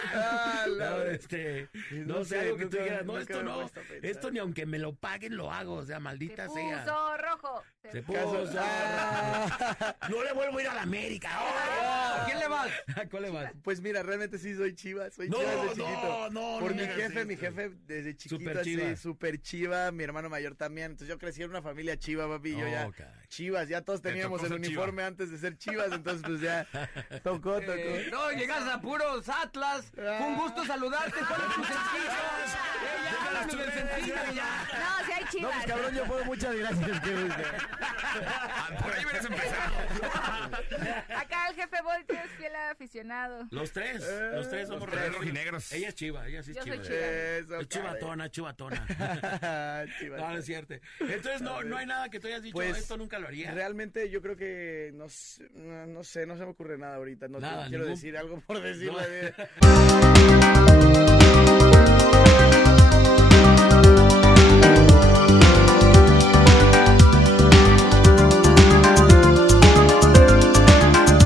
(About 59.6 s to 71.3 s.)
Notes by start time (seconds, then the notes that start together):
59.61 G3 C4 D#4 G4 C5 D#5, kick, closed hi-hat, crash
59.76 C2 D#4, closed hi-hat
59.89 C4, closed hi-hat
60.02 C2 C4 D#4 G4 D#5, closed hi-hat
60.14 G3 C4 G4, kick, snare, closed hi-hat
60.28 C2 G4, closed hi-hat
60.42 C4 D#4 G4 G5, closed hi-hat
60.55 C2 G3, closed hi-hat
60.67 D#3 C4 D#4, kick, closed hi-hat
60.81 C2 D#4, closed hi-hat
60.94 C4, closed hi-hat
61.07 G1 C4, closed hi-hat
61.19 G3 C4 D#4 G4 D#5, kick, snare, closed hi-hat
61.34 C2 G4, closed hi-hat
61.47 C4 D#4 G4 D#5, closed hi-hat
61.60 C2 G3, closed hi-hat
61.72 A#3 C4 D#4 G4 A#4 D#5, kick, closed hi-hat
61.86 G1 D#4, closed hi-hat
61.99 C4, closed hi-hat
62.12 G1 C4 D#4 G4 D#5, closed hi-hat
62.24 C4 C5, kick, snare, closed hi-hat
62.39 C2 G4, closed hi-hat
62.52 C4 D#4 G4 G5, closed hi-hat
62.65 C2 G3, closed hi-hat
62.78 C4, kick, closed hi-hat
62.91 G1 D#4, closed hi-hat
63.04 C4, closed hi-hat
63.18 G1 C4, closed hi-hat
63.30 G3 C4 D#4 G4 D#5, kick, snare, closed hi-hat
63.44 C2 G4, closed hi-hat
63.57 C4 D#4 G4 D#5, closed hi-hat
63.70 C2 G3, closed hi-hat
63.83 G3 B3 D4 G4 B4 D5 D6, kick, closed hi-hat
63.97 G1 B3, closed hi-hat
64.10 G3, closed hi-hat
64.23 G1 G3 B3 D4 G4 D5, closed hi-hat
64.35 G3 G4, kick, snare, closed hi-hat
64.49 G1 D4, closed hi-hat
64.61 D#3 B3 D4 D#4 G4 G5, closed hi-hat
64.76 G1 D3, closed hi-hat
64.88 D3 G3 D4, kick, closed hi-hat
65.02 G1 B3, closed hi-hat
65.15 G3, closed hi-hat
65.28 G2 G3, closed hi-hat
65.40 F3 G3 B3 D4 F4 G4 D5, kick, snare, closed hi-hat
65.55 G1 D4, closed hi-hat
65.68 B3 D4 G4 D5, closed hi-hat
65.81 G1 D3, closed hi-hat
65.93 G3 B3 D4 G4 D5, kick, closed hi-hat
66.07 D2 B3, closed hi-hat
66.20 G3, closed hi-hat
66.34 D2 G3 B3 D4 G4 D5, closed hi-hat
66.46 G3 B3 B4, kick, snare, closed hi-hat
66.60 G1 D4, closed hi-hat
66.73 B3 D4 G4 G5, closed hi-hat
66.86 G1 D3, closed hi-hat
66.99 G3, kick, closed hi-hat
67.13 D2 B3, closed hi-hat
67.26 G3, closed hi-hat
67.39 D2 G3, closed hi-hat
67.51 G3 B3 D4 G4 D5, kick, snare, closed hi-hat
67.65 G1 G4, closed hi-hat
67.78 F3, closed hi-hat
67.91 G1 D4, closed hi-hat
68.04 F3 G3 D4 F4 G4 D5, kick, closed hi-hat, cabasa
68.18 D2 F4, closed hi-hat, cabasa
68.31 D4, closed hi-hat
68.44 D2 G#3 D4 F4 D5, closed hi-hat, cabasa
68.56 G3 D4 G4, kick, snare, closed hi-hat, cabasa
68.70 D2 G#4, closed hi-hat, cabasa
68.84 G#3 D4 F4 G5, closed hi-hat
68.97 D2 G#3, closed hi-hat, cabasa
69.09 F3 D4 F4, kick, closed hi-hat, cabasa
69.23 D2 F4, closed hi-hat, cabasa
69.36 D4, closed hi-hat
69.49 G#1 D4, closed hi-hat, cabasa
69.62 G#3 D4 F4 G#4 D5, kick, snare, closed hi-hat, cabasa
69.76 D2 G#4, closed hi-hat, cabasa
69.89 G#3 D4 F4 D5, closed hi-hat
70.02 D2 G#3, closed hi-hat, cabasa
70.14 G#3 C4 D4 F4 C5 D5, kick, closed hi-hat, cabasa
70.28 G#1 F4, closed hi-hat, cabasa
70.41 D4, closed hi-hat
70.55 G#1 G#3 D4 F4 D5, closed hi-hat, cabasa
70.67 D4 D5, kick, snare, closed hi-hat, cabasa
70.81 D2 G#4, closed hi-hat, cabasa
70.94 G#3 D4 F4 G5, closed hi-hat
71.07 D2 G#3, closed hi-hat, cabasa
71.20 D4, kick, closed hi-hat, cabasa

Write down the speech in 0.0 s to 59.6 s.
Ah, la- No, este, no, No sé, algo que tú dijeras, no, esto no, esto ni aunque me lo paguen lo hago, o sea, maldita Se sea. puso rojo. Se puso. Ah. No le vuelvo a ir a la América. ¿A quién le vas? ¿A cuál le vas? Pues mira, realmente sí soy chiva, soy No, chiva desde no, chiquito. no, Por no mi me hagas jefe, mi jefe desde chiquito Chiva. súper chiva, mi hermano mayor también. Entonces yo crecí en una familia chiva, papi, y yo Oh, ya caray. chivas, ya todos Te teníamos el chiva. uniforme antes de ser chivas, entonces pues ya tocó, tocó. Eh, no, llegas a puros Atlas. Un gusto saludarte. ¿Cuál es tu sencillo? Ya. No, si hay No, chivas. pues cabrón, yo puedo, muchas gracias. que. Ah, Por ahí hubieras empezado. Acá el jefe Voltio es fiel aficionado. Los tres, los tres somos Los tres rojinegros. rojinegros. Ella es chiva, ella sí es Yo soy chiva. chiva. Eso, Es chivatona, chivatona. Chivas. No, no es cierto. Entonces no, no hay nada que tú hayas dicho, Pues, esto nunca lo haría. Realmente yo creo que no sé, no, sé, no se me ocurre nada ahorita. No Nada, quiero ningún- decir algo por decirle.